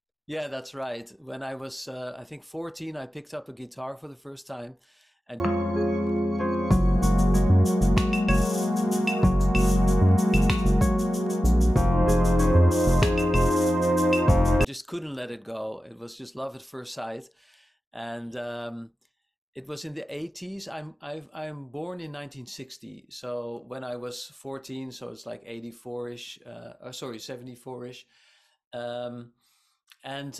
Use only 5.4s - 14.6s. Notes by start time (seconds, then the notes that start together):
Already playing: F2 C#4 F4 G#4 C5 C#5
5.44 G#3, finger snap
5.76 G#4
6.39 C#4 G#4 C5
6.70 F#1 F#3 G#3 A#3 F#4, kick, shaker
7.02 F#1 F#4, shaker
7.19 shaker
7.34 G#3, shaker
7.49 F#2
7.66 shaker
7.81 F#1, shaker
7.96 F#4, finger snap, kick, shaker
8.13 claves, shaker
8.28 F#1 C#5, claves, shaker
8.34 shaker
8.37 shaker
8.41 shaker
8.45 shaker
8.49 shaker
8.53 shaker
8.57 shaker
8.61 shaker
8.76 shaker
8.92 shaker
9.07 claves, shaker
9.23 F#1 F#3, kick, shaker
9.40 shaker
9.55 F#1 F#4, claves, shaker
9.59 shaker
9.60 shaker
9.64 shaker
9.66 shaker
9.69 shaker
9.71 shaker
9.87 G#3, shaker
10.01 F#2
10.19 shaker
10.34 F#1, claves, shaker
10.42 shaker
10.49 F#4, finger snap, kick, shaker
10.58 shaker
10.65 F#1, shaker
10.81 C#5, kick, shaker
10.99 shaker
11.14 shaker
11.30 shaker
11.44 A#1, shaker
11.61 shaker
11.76 F1 F2 F3 D#4 C5, kick, shaker
12.07 F1 G#4, shaker
12.25 shaker
12.39 C#4, shaker
12.55 F2
12.71 shaker
12.76 shaker
12.79 shaker
12.83 F1, shaker
12.87 shaker
12.91 shaker
12.95 shaker
12.99 G#4, finger snap, kick, shaker
13.03 shaker
13.18 claves, shaker
13.34 F1 C5, claves, shaker
13.41 shaker
13.45 shaker
13.51 shaker
13.56 shaker
13.61 shaker
13.66 shaker
13.82 shaker
13.98 shaker
14.13 claves, shaker
14.28 F1 F2, kick, shaker
14.45 shaker
14.59 F1 G#4, claves, shaker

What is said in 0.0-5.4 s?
Yeah, that's right. When I was, uh, I think, 14, I picked up a guitar for the first time and